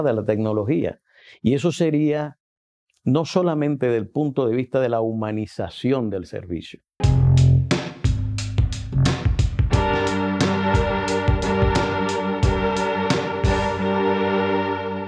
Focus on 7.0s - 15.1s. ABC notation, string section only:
X:1
M:4/4
L:1/8
Q:"Swing 16ths" 1/4=89
K:Gphr
V:1 name="String section"
z8 | [G,,G,DB]2 [G,,G,DB]3 [G,,G,DB]3 | [G,,G,DB]3 [G,,G,DB] [G,,G,DB]4 |]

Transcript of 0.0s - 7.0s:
de la tecnología. Y eso sería no solamente del punto de vista de la humanización del servicio,